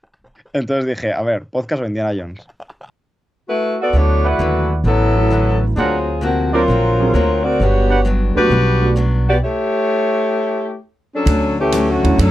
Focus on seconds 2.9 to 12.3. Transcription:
3.48 A3 E4 F#4 B4
3.81 B3 F#4 A4 D5
3.93 D2 D3 F#3 A3 B3 D4 E4 F#4 C#5
4.24 E4 B4 D5 F#5
4.28 A3 E4 F#4 B4
4.39 D#2 D3 F#3 B3 E4
4.84 A1 D3 F#3 B3 E4 A4
5.16 F#3 A3 B3 E4
5.30 D3 F#3 B3 E4
5.76 D2 D3 F#3 A#3 C4 D4 F4 F#4 G#4 A#4 C5 F#5
6.21 C3 D3 F3 A#3 C4 F#4
6.52 F#3 A#3 C4 D4 F4 A#4 C5 D5
6.68 A#1 D3 A#3 C4 F#4
6.98 F#3 A#3 C4 G#4
7.12 D2 D3 F#3 A#3 C4 F4 F#4 A#4
7.44 C4 F#4 A#4 D5
7.59 G1 G2 F#3 B3 F#4 G4 C#5
7.63 D4
7.89 D4 G4 B4 F#5
8.05 G2 F#3 B3 D4
8.35 F#1 G3 A3 B3 D4 F#4 B4
8.49 B1 G2 F#3 B3 D4
8.81 A3 B3 D4 F#4
8.96 G2 F#3 B3 D4
9.28 B3 F#4 G4 D5
9.43 A3 E4 G4 C#5
11.14 F#3 C#4 D4 A4
11.25 D2 D3 F#3 A3 C#4, kick, ride
11.59 E3 A3 C#4 G4
11.72 D3 F#3 A3 C#4, hi-hat pedal, ride
11.90 D3 A3 C#4 F#4
12.03 D#2 F#3 A3 C#4 E4, ride
12.18 F#2 D3 F#3 A3 C#4 D4 A4, kick, ride

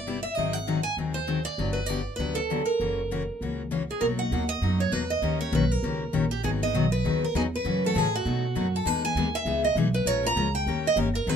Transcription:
Already playing: G1 D5
0.07 C3 G3 B3 E4 G4
0.23 E5
0.35 G#1 D#3 F#3 C4 D#4 G#4 D#5
0.53 F#5
0.67 D#3 F#3 C4 D#4 G#4
0.83 G#5
0.97 D#2 D#3 F#3 C4 D#4 G#4
1.14 C5
1.27 D#3 F#3 C4 D#4 G#4
1.45 D5
1.58 G1 D3 F#3 B3 D4 G4
1.73 B4
1.86 D3 F#3 B3 D4 D5
1.90 G4
2.16 D2 D3 F#3 B3 D4 B4
2.20 G4
2.35 A4
2.50 D3 F#3 B3 D4 G4
2.66 A#4
2.80 F#1 C#3 E3 A#3 C#4 F#4
3.11 C#3 E3 A#3 C#4 F#4
3.41 C#2 C#3 E3 A#3 C#4 F#4
3.71 C#3 E3 A#3 C#4 F#4
3.91 G#4
4.00 B1 B2 F#3 A#3 D#4 F#4 A#4
4.19 A#3 D#4 F#4 F#5
4.31 D#2 B2 F#3 A#3 D#4 F#4
4.49 D#5
4.61 F#2 B2 F#3 A#3 D#4 F#4
4.80 C#5
4.92 E2 B2 F#3 A#3 D#4 F#4 B4
5.10 D#5
5.22 D#2 D#3 A#3 C#4 G4 A#4
5.41 C#4 G4 A#4 C#5
5.52 B1 D#3 A#3 C#4 G4 A#4 B4
5.71 A#4
5.83 C#2 D#3 A#3 C#4 G4 A#4
6.13 A#1 D#3 A#3 C#4 G4 A#4
6.31 G4
6.43 G#1 D#3 F#3 B3 D#4 G#4
6.62 B3 D#4 G#4 D#5
6.74 B1 D#3 F#3 B3 D#4 G#4
6.92 B4
7.05 D#2 D#3 F#3 B3 D#4 G#4
7.25 A#4
7.35 E2 D#3 F#3 B3 D#4 G#4
7.55 B4
7.65 F#2 C#3 E3 A3 C#4 F#4
7.84 A3 C#4 F#4 A4
7.95 A2 C#3 E3 A3 C#4 F#4 G#4
8.16 F#4
8.25 B2 F#3 A3 D#4 F#4
8.55 F#2 B2 F#3 A3 D#4 F#4
8.76 A4
8.85 E2 E3 G#3 B3 D#4 G#4 B4
9.05 B3 D#4 G#4 G#5
9.15 D#2 E3 G#3 B3 D#4 G#4
9.35 E5
9.45 C#2 E3 G#3 B3 D#4 G#4
9.64 D#5
9.75 B1 E3 G#3 B3 D#4 G#4
9.94 B4
10.05 A#1 F3 G#3 C#4 F4 A#4 C#5
10.23 C#4 F4 A#4 A#5
10.36 C#2 F3 G#3 C#4 F4 A#4
10.55 G5
10.66 D#2 D#3 A#3 C#4 G4 A#4
10.87 D#5
10.96 G1 D#3 A#3 C#4 G4 A#4
11.15 A#4
11.27 G#1 D#3 F#3 B3 D#4 G#4 B4

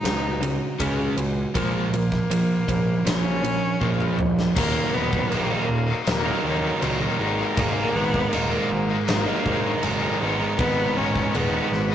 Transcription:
Already playing: C#3 G#3 D#4 F#4
0.04 C#2 C#3 G#3 C#4, snare, ride
0.41 C#3 G#3 F#4, ride
0.79 C#2 C#3 G#3 C#4 G#4, kick, ride
1.17 C#2 C#3 G#3 F#4, ride
1.54 A#1 A#2 F3 G#3 A#3, kick, ride
1.92 A#1 A#2 F3 A#3, ride
2.12 kick, snare
2.30 A#1 A#2 F3, ride
2.68 A#1 A#2 F3 C#4, kick, ride
3.05 A#1 A#2 F3 A#3 C#4, snare, ride
3.43 A#2 F3 C#4, ride
3.80 A#1 A#2 F3 A#3 F4, kick
4.00 mid tom
4.18 A#1 A#2 F3 C#4, mid tom
4.39 snare
4.54 D#1 D#2 A#2 D#3 F#3 A#3 D#4, kick, crash
4.92 D#1 D#3 F#3 A#3 B3 D#4
5.13 kick
5.30 A#1 D#2 A#2 D#3 F#3 A#3 D#4, crash
5.49 D#3 F#3 A#3 D#4
5.68 D#1, muted overdriven electric guitar stroke
5.87 D#3 F#3 A#3 D#4
6.07 D#1 A#3, snare, crash
6.25 D#3 F#3 A#3 D#4
6.44 D#2 D#3 F#3 A#3 D#4
6.81 C#2 D#2 A#2 D#3 F#3 A#3 D#4, crash
6.99 D#3 F#3 A#3 D#4
7.19 G#1 G#2 D#3 G#3 A#3 D#4
7.38 G#3 A#3 D#4
7.57 G#1 G#2 D#3 G#3 A#3 D#4, kick, crash
7.94 G#1 D#3 G#3 A#3 B3 D#4
8.14 kick
8.32 D#1 G#2 D#3 G#3 A#3 D#4, crash
8.50 G#3 A#3 D#4
8.71 G#1, muted overdriven electric guitar stroke
8.89 G#3 A#3 D#4
9.08 G#1 A#3, snare, crash
9.27 G#3 A#3 D#4
9.45 G#2 D#3 G#3 A#3 D#4, kick
9.83 F#1 G#2 D#3 G#3 A#3 D#4, crash
10.02 G#3 A#3 D#4
10.20 G#1 G#2 D#3 G#3 B3 D#4
10.39 G#3 B3 D#4
10.58 G#1 G#2 D#3 G#3 B3 D#4, kick, crash
10.96 G#1 D#3 G#3 B3 C#4 D#4
11.15 kick
11.34 D#1 G#2 D#3 G#3 B3 D#4, crash
11.53 G#3 B3 D#4
11.71 G#1, muted overdriven electric guitar stroke, snare
11.90 D#4

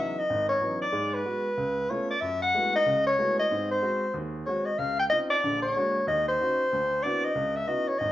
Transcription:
Already playing: E3 F#3 B3 C#4
0.00 D#4 E5
0.18 D#5
0.30 G#1
0.49 C#5
0.61 E3 F#3 B3 C#4 D#4
0.81 D5
0.92 G#2 G#3
1.14 B4
1.25 G#3 B3 F#4
1.57 C#2
1.90 A3 B3 C#4 F4 C#5
2.10 D5
2.21 F#2 E5
2.42 F#5
2.54 G#3 A3 B3 E4 F#4
2.75 D#5
2.86 C#2 C#3
3.07 C#5
3.19 G#3 A3 B3 E4 F#4
3.39 D#5
3.51 G#2 C4
3.71 C5
3.82 G#3 C4 F#4
4.14 D#2
4.46 G#3 C4 F#4 C#5
4.65 D#5
4.78 C#2 F5
4.99 G5
5.10 C4 C#4 D#4 F4 D#5
5.30 D5
5.43 A#1 D3
5.62 C#5
5.76 G#3 A#3 D4 F#4
6.07 D#2 D#5
6.28 C5
6.40 C#4 D#4 F#4
6.73 D2
7.02 B3 C4 D4 E4 F#4 D5
7.25 D#5
7.35 C#2
7.56 E5
7.67 B3 C#4 D#4 E4 F#4 D#5
7.88 C#5
7.99 G#1 D#5

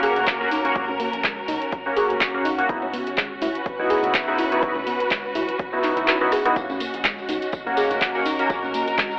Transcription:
Already playing: D#2 A#3 C#4 F#4 A#4
0.03 G#4, open hi-hat
0.16 closed hi-hat, low conga
0.27 kick, clap, closed hi-hat
0.40 D#2 A#3 C#4 F#4
0.51 D#4, open hi-hat
0.65 A#3 C#4 F#4, closed hi-hat
0.75 D#2 A#3 C#4 F#4, kick, closed hi-hat
0.88 C#4, low conga
1.00 A#3, open hi-hat
1.13 A#1, closed hi-hat
1.24 G#3, kick, clap, closed hi-hat
1.48 D#2 D#4, open hi-hat, low conga
1.62 closed hi-hat
1.72 kick, closed hi-hat
1.86 D#2 A#3 C#4 F#4
1.97 G#4, open hi-hat
2.10 closed hi-hat, low conga
2.21 kick, clap, closed hi-hat
2.34 D#2 A#3 C#4 F#4
2.45 D#4, open hi-hat
2.58 A#3 C#4 F#4, closed hi-hat
2.69 C#2 B3 D#4 E4 F#4, kick, closed hi-hat
2.82 C#4, low conga
2.93 B3, open hi-hat
3.07 G#1, closed hi-hat
3.18 G#3, kick, clap, closed hi-hat
3.42 C#2 E4, open hi-hat, low conga
3.55 B4, closed hi-hat
3.66 kick, closed hi-hat
3.79 C#2 B3 D#4 E4 F#4, high conga
3.90 G#4, open hi-hat
4.03 closed hi-hat, low conga
4.14 kick, clap, closed hi-hat
4.28 C#2 B3 D#4 E4 F#4
4.38 E4, open hi-hat
4.52 B3 D#4 E4 F#4, closed hi-hat
4.62 C#2 B3 D#4 E4 F#4, kick, closed hi-hat
4.75 C#4, low conga
4.87 B3, open hi-hat
5.00 G#1, closed hi-hat
5.11 G#3, kick, clap, closed hi-hat
5.35 C#2 E4, open hi-hat, low conga
5.48 closed hi-hat, high conga
5.59 kick, closed hi-hat
5.73 C#2 B3 D#4 E4 F#4
5.84 D#4, clap, open hi-hat
5.97 closed hi-hat, low conga
6.08 cross-stick, clap, closed hi-hat
6.21 C#2 B3 D#4 E4 F#4, cross-stick
6.32 G#4, cross-stick, open hi-hat
6.45 B3 D#4 E4 F#4, cross-stick, closed hi-hat
6.56 D#2 A#3 C#4 F#4 D#5, kick, closed hi-hat, tambourine
6.70 C#4, tambourine, low conga
6.80 A#3, open hi-hat, tambourine
6.94 A#1, closed hi-hat, tambourine
7.04 G#3, kick, clap, closed hi-hat, tambourine
7.18 tambourine
7.29 D#2 D#4, open hi-hat, tambourine, low conga
7.42 closed hi-hat, tambourine
7.52 kick, closed hi-hat, tambourine
7.66 D#2 A#3 C#4 F#4 A#4, tambourine, high conga
7.77 G#4, open hi-hat, tambourine
7.91 closed hi-hat, tambourine, low conga
8.01 kick, clap, closed hi-hat, tambourine
8.15 D#2 A#3 C#4 F#4, tambourine
8.25 D#4, open hi-hat, tambourine
8.39 A#3 C#4 F#4, closed hi-hat, tambourine
8.50 D#2 A#3 C#4 F#4, kick, closed hi-hat, tambourine
8.63 C#4, tambourine, low conga
8.74 A#3, open hi-hat, tambourine
8.88 A#1, closed hi-hat, tambourine
8.98 G#3, kick, clap, closed hi-hat, tambourine
9.11 tambourine

